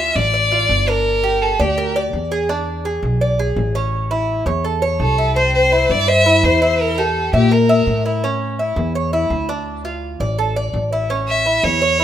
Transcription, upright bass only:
Already playing: D2
0.16 A1
0.69 G1
1.59 D2
2.13 E2
3.03 B1
3.56 A1
4.46 E2
5.00 C2
5.90 G2
6.43 E2
7.33 A#2
7.87 A2
8.76 E2
9.30 D2
10.20 A1
10.73 A1
11.63 E2

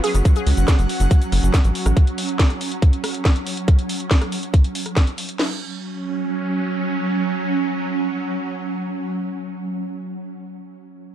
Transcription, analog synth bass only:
0.14 F#1
0.47 C#2
0.57 F#1
0.79 F#1
1.00 F#1
1.32 F#1
1.43 F#1
1.64 A1
1.86 A1

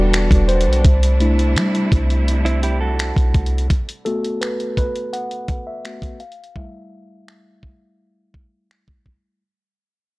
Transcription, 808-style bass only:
Already playing: E1
0.31 E1
0.67 B1
0.85 C2
1.56 G3
1.92 C2
3.17 B1
3.35 C2

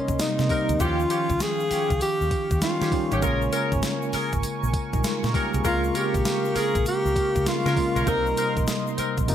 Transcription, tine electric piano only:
Already playing: C3 G3 A#3 D#4
0.19 C3 G3 A#3 D#4
0.50 C3 G3 A#3 D#4
0.80 D#3 F3 C#4 E4
0.88 F4
2.62 D#3 G3 C#4 D#4
2.92 D#3 G3 C#4 G4
3.22 C#3 G#3 A#3 F4
4.94 G3 D#4
5.04 G#3 F4
5.34 A#3 G4
5.54 C4 G#4
5.64 C#3 G#3 A#3 F4
7.46 C#3 G#3 A#3 F4
7.77 C#3 G#3 A#3 F4
8.07 C3 G3 A#3 D#4
9.28 C3 F3 A#3 D#4

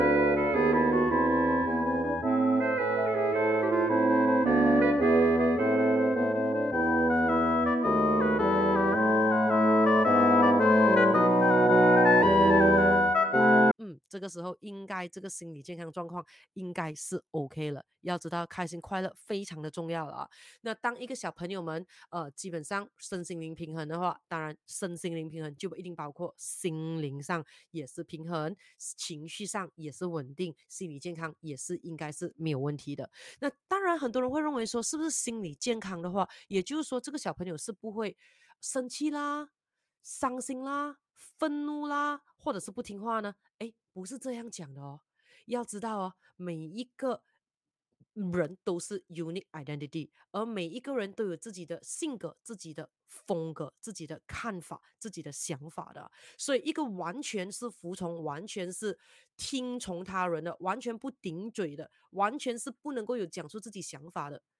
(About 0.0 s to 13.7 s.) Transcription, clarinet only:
0.00 B4
0.36 A4
0.55 G#4
0.73 E4
0.92 F#4
1.11 E4
2.23 C4
2.60 C5
2.78 B4
3.07 A4
3.15 G#4
3.33 A4
3.62 G4
3.71 F4
3.89 E4
4.44 B3
4.81 B4
5.00 G#4
5.38 G#4
5.57 A4
6.74 E4
7.30 E4
7.84 F#4
8.40 E4
8.95 E4
9.50 E4
10.04 E4
10.60 E4
11.14 D#4
11.69 D#4
12.23 E4
13.34 E4

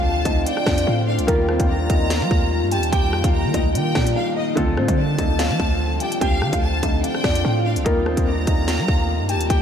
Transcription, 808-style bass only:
Already playing: D2
0.25 D2
0.67 F2
0.87 A2
1.19 C2
1.28 D#2
1.60 D#2
1.90 D#2
2.21 G3
2.31 D#2
2.62 G2
2.77 D#2
2.93 D#2
3.13 F2
3.24 D#2
3.45 D#3
3.54 D2
3.75 D#3
3.95 A#2
4.57 D2
4.77 A2
4.88 D3
5.19 D2
5.50 F3
5.60 D2
6.21 D2
6.42 D3
6.53 D2
6.83 D2
7.24 F2
7.45 A2
7.76 C2
7.86 D#2
8.17 D#2
8.47 D#2
8.79 G3
8.88 D#2
9.20 G2
9.35 D#2
9.50 D#2

